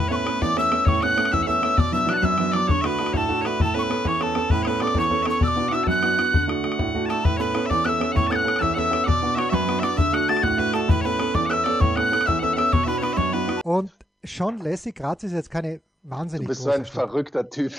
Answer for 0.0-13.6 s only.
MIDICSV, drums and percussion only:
0, 0, Header, 1, 2, 480
1, 0, Start_track
1, 0, Tempo, 304105
1, 2802, Time_signature, 12, 3, 24, 8
1, 21487, End_track
2, 0, Start_track
2, 0, Title_t, "Bodhran"
2, 420, Note_on_c, 9, 64, 65
2, 577, Note_off_c, 9, 64, 0
2, 659, Note_on_c, 9, 64, 76
2, 817, Note_off_c, 9, 64, 0
2, 896, Note_on_c, 9, 64, 57
2, 1054, Note_off_c, 9, 64, 0
2, 1133, Note_on_c, 9, 64, 66
2, 1291, Note_off_c, 9, 64, 0
2, 1366, Note_on_c, 9, 64, 81
2, 1523, Note_off_c, 9, 64, 0
2, 1615, Note_on_c, 9, 64, 63
2, 1773, Note_off_c, 9, 64, 0
2, 1857, Note_on_c, 9, 64, 64
2, 1978, Note_off_c, 9, 64, 0
2, 1978, Note_on_c, 9, 64, 59
2, 2106, Note_off_c, 9, 64, 0
2, 2106, Note_on_c, 9, 64, 82
2, 2222, Note_off_c, 9, 64, 0
2, 2222, Note_on_c, 9, 64, 26
2, 2344, Note_off_c, 9, 64, 0
2, 2344, Note_on_c, 9, 64, 27
2, 2502, Note_off_c, 9, 64, 0
2, 2574, Note_on_c, 9, 64, 64
2, 2732, Note_off_c, 9, 64, 0
2, 2807, Note_on_c, 9, 64, 81
2, 2964, Note_off_c, 9, 64, 0
2, 3295, Note_on_c, 9, 64, 64
2, 3453, Note_off_c, 9, 64, 0
2, 3521, Note_on_c, 9, 64, 77
2, 3679, Note_off_c, 9, 64, 0
2, 3752, Note_on_c, 9, 64, 58
2, 3909, Note_off_c, 9, 64, 0
2, 4000, Note_on_c, 9, 64, 64
2, 4158, Note_off_c, 9, 64, 0
2, 4250, Note_on_c, 9, 64, 76
2, 4408, Note_off_c, 9, 64, 0
2, 4482, Note_on_c, 9, 64, 63
2, 4640, Note_off_c, 9, 64, 0
2, 4713, Note_on_c, 9, 64, 52
2, 4835, Note_off_c, 9, 64, 0
2, 4835, Note_on_c, 9, 64, 51
2, 4952, Note_off_c, 9, 64, 0
2, 4952, Note_on_c, 9, 64, 72
2, 5084, Note_off_c, 9, 64, 0
2, 5084, Note_on_c, 9, 64, 24
2, 5203, Note_off_c, 9, 64, 0
2, 5203, Note_on_c, 9, 64, 24
2, 5361, Note_off_c, 9, 64, 0
2, 5445, Note_on_c, 9, 64, 56
2, 5603, Note_off_c, 9, 64, 0
2, 5681, Note_on_c, 9, 64, 72
2, 5839, Note_off_c, 9, 64, 0
2, 6168, Note_on_c, 9, 64, 51
2, 6326, Note_off_c, 9, 64, 0
2, 6393, Note_on_c, 9, 64, 67
2, 6551, Note_off_c, 9, 64, 0
2, 6641, Note_on_c, 9, 64, 51
2, 6799, Note_off_c, 9, 64, 0
2, 6869, Note_on_c, 9, 64, 56
2, 7027, Note_off_c, 9, 64, 0
2, 7101, Note_on_c, 9, 64, 71
2, 7259, Note_off_c, 9, 64, 0
2, 7339, Note_on_c, 9, 64, 57
2, 7497, Note_off_c, 9, 64, 0
2, 7580, Note_on_c, 9, 64, 58
2, 7692, Note_off_c, 9, 64, 0
2, 7692, Note_on_c, 9, 64, 52
2, 7808, Note_off_c, 9, 64, 0
2, 7808, Note_on_c, 9, 64, 72
2, 7931, Note_off_c, 9, 64, 0
2, 7931, Note_on_c, 9, 64, 22
2, 8060, Note_off_c, 9, 64, 0
2, 8060, Note_on_c, 9, 64, 24
2, 8218, Note_off_c, 9, 64, 0
2, 8295, Note_on_c, 9, 64, 53
2, 8453, Note_off_c, 9, 64, 0
2, 8538, Note_on_c, 9, 64, 70
2, 8695, Note_off_c, 9, 64, 0
2, 9020, Note_on_c, 9, 64, 55
2, 9178, Note_off_c, 9, 64, 0
2, 9261, Note_on_c, 9, 64, 67
2, 9418, Note_off_c, 9, 64, 0
2, 9512, Note_on_c, 9, 64, 54
2, 9669, Note_off_c, 9, 64, 0
2, 9767, Note_on_c, 9, 64, 61
2, 9925, Note_off_c, 9, 64, 0
2, 10010, Note_on_c, 9, 64, 78
2, 10168, Note_off_c, 9, 64, 0
2, 10250, Note_on_c, 9, 64, 62
2, 10407, Note_off_c, 9, 64, 0
2, 10481, Note_on_c, 9, 64, 54
2, 10602, Note_off_c, 9, 64, 0
2, 10602, Note_on_c, 9, 64, 48
2, 10721, Note_off_c, 9, 64, 0
2, 10721, Note_on_c, 9, 64, 68
2, 10850, Note_off_c, 9, 64, 0
2, 10850, Note_on_c, 9, 64, 24
2, 10969, Note_off_c, 9, 64, 0
2, 10969, Note_on_c, 9, 64, 25
2, 11126, Note_off_c, 9, 64, 0
2, 11209, Note_on_c, 9, 64, 56
2, 11366, Note_off_c, 9, 64, 0
2, 11443, Note_on_c, 9, 64, 73
2, 11600, Note_off_c, 9, 64, 0
2, 11913, Note_on_c, 9, 64, 60
2, 12070, Note_off_c, 9, 64, 0
2, 12162, Note_on_c, 9, 64, 69
2, 12320, Note_off_c, 9, 64, 0
2, 12402, Note_on_c, 9, 64, 53
2, 12560, Note_off_c, 9, 64, 0
2, 12649, Note_on_c, 9, 64, 56
2, 12807, Note_off_c, 9, 64, 0
2, 12889, Note_on_c, 9, 64, 71
2, 13047, Note_off_c, 9, 64, 0
2, 13140, Note_on_c, 9, 64, 59
2, 13298, Note_off_c, 9, 64, 0
2, 13389, Note_on_c, 9, 64, 60
2, 13512, Note_off_c, 9, 64, 0
2, 13512, Note_on_c, 9, 64, 54
2, 13619, Note_off_c, 9, 64, 0
2, 13619, Note_on_c, 9, 64, 65
2, 13734, Note_off_c, 9, 64, 0
2, 13734, Note_on_c, 9, 64, 22
2, 13859, Note_off_c, 9, 64, 0
2, 13859, Note_on_c, 9, 64, 23
2, 14017, Note_off_c, 9, 64, 0
2, 14098, Note_on_c, 9, 64, 55
2, 14256, Note_off_c, 9, 64, 0
2, 14342, Note_on_c, 9, 64, 70
2, 14499, Note_off_c, 9, 64, 0
2, 14813, Note_on_c, 9, 64, 56
2, 14971, Note_off_c, 9, 64, 0
2, 15048, Note_on_c, 9, 64, 67
2, 15206, Note_off_c, 9, 64, 0
2, 15291, Note_on_c, 9, 64, 55
2, 15449, Note_off_c, 9, 64, 0
2, 15519, Note_on_c, 9, 64, 62
2, 15676, Note_off_c, 9, 64, 0
2, 15760, Note_on_c, 9, 64, 73
2, 15918, Note_off_c, 9, 64, 0
2, 16005, Note_on_c, 9, 64, 64
2, 16163, Note_off_c, 9, 64, 0
2, 16246, Note_on_c, 9, 64, 64
2, 16362, Note_off_c, 9, 64, 0
2, 16362, Note_on_c, 9, 64, 52
2, 16469, Note_off_c, 9, 64, 0
2, 16469, Note_on_c, 9, 64, 73
2, 16587, Note_off_c, 9, 64, 0
2, 16587, Note_on_c, 9, 64, 26
2, 16707, Note_off_c, 9, 64, 0
2, 16707, Note_on_c, 9, 64, 26
2, 16865, Note_off_c, 9, 64, 0
2, 16946, Note_on_c, 9, 64, 61
2, 17104, Note_off_c, 9, 64, 0
2, 17192, Note_on_c, 9, 64, 87
2, 17349, Note_off_c, 9, 64, 0
2, 17670, Note_on_c, 9, 64, 66
2, 17828, Note_off_c, 9, 64, 0
2, 17909, Note_on_c, 9, 64, 77
2, 18067, Note_off_c, 9, 64, 0
2, 18167, Note_on_c, 9, 64, 60
2, 18325, Note_off_c, 9, 64, 0
2, 18403, Note_on_c, 9, 64, 62
2, 18561, Note_off_c, 9, 64, 0
2, 18647, Note_on_c, 9, 64, 81
2, 18805, Note_off_c, 9, 64, 0
2, 18899, Note_on_c, 9, 64, 63
2, 19057, Note_off_c, 9, 64, 0
2, 19151, Note_on_c, 9, 64, 57
2, 19270, Note_off_c, 9, 64, 0
2, 19270, Note_on_c, 9, 64, 51
2, 19388, Note_off_c, 9, 64, 0
2, 19388, Note_on_c, 9, 64, 73
2, 19510, Note_off_c, 9, 64, 0
2, 19510, Note_on_c, 9, 64, 22
2, 19626, Note_off_c, 9, 64, 0
2, 19626, Note_on_c, 9, 64, 23
2, 19784, Note_off_c, 9, 64, 0
2, 19863, Note_on_c, 9, 64, 56
2, 20021, Note_off_c, 9, 64, 0
2, 20095, Note_on_c, 9, 64, 74
2, 20252, Note_off_c, 9, 64, 0
2, 20573, Note_on_c, 9, 64, 56
2, 20731, Note_off_c, 9, 64, 0
2, 20805, Note_on_c, 9, 64, 77
2, 20963, Note_off_c, 9, 64, 0
2, 21291, Note_on_c, 9, 64, 56
2, 21449, Note_off_c, 9, 64, 0
2, 21487, End_track
0, 0, End_of_file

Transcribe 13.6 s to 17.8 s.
und schon lässig. Graz ist jetzt keine wahnsinnig Du bist so ein Stadt. verrückter Typ.